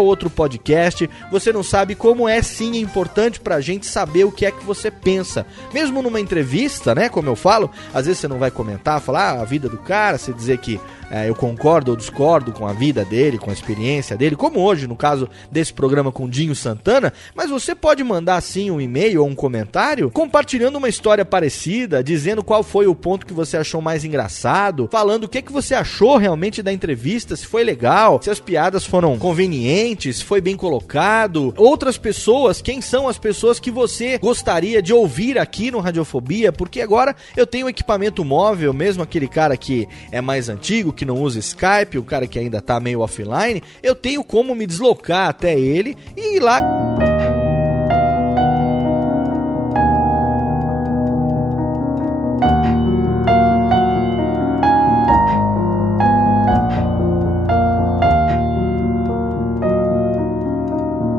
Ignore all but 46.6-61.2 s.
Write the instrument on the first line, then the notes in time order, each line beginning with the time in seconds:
grand piano
Already playing: D#2 A#2 F#3 A#3 C#4 D#4 D#5 F5 F#5
46.79 A#2
46.97 D#2 D#5
47.24 B2
47.45 D#3
47.70 B2
47.90 B3 F5
48.16 B2
48.37 D#3 F#5
48.61 B2
48.85 D#4
49.07 C#4
49.31 D#4
49.55 B2
49.76 D#2 G#5
50.01 D#3
50.23 B2
50.46 D#3
50.69 B3
50.91 B2
51.13 D#3
51.36 B2
51.58 D#4
51.80 C#4
52.00 D#4
52.24 B2
52.42 D#2 F#5
52.64 A#2
52.85 F#3
53.07 A#2
53.27 A#3 F5
53.51 A#2
53.71 F#3 F#5
53.96 A#2
54.18 D#4
54.41 C#4
54.63 D#4 G#5
54.87 A#2
55.08 G#1 A#5
55.32 G#2
55.56 F3
55.79 G#2
56.00 B3 G#5
56.26 G#2
56.47 A#1 F#5
56.76 F2
56.99 F3
57.26 F2
57.49 A#3 F5
57.79 F2
58.02 D#2 F5
58.30 A#2
58.57 F#3
58.82 A#2
59.09 A#3
59.37 A#2
59.62 F#3 D#5
59.91 A#2
60.18 D#4
60.45 C#4
60.72 D#4
61.00 A#2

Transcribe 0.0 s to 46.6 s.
outro podcast, você não sabe como é sim importante pra gente saber o que é que você pensa. Mesmo numa entrevista, né, como eu falo, às vezes você não vai comentar, falar ah, a vida do cara, você dizer que é, eu concordo ou discordo com a vida dele, com a experiência dele, como hoje, no caso desse programa com Dinho Santana, mas você pode mandar sim um e-mail ou um comentário compartilhando uma história parecida, dizendo qual foi o ponto que você achou mais engraçado, falando o que, que você achou realmente da entrevista, se foi legal, se as piadas foram convenientes, se foi bem colocado. Outras pessoas, quem são as pessoas que você gostaria de ouvir aqui no Radiofobia, porque agora eu tenho equipamento móvel, mesmo aquele cara que é mais antigo, que não usa Skype, o cara que ainda tá meio offline, eu tenho como me deslocar até ele e ir lá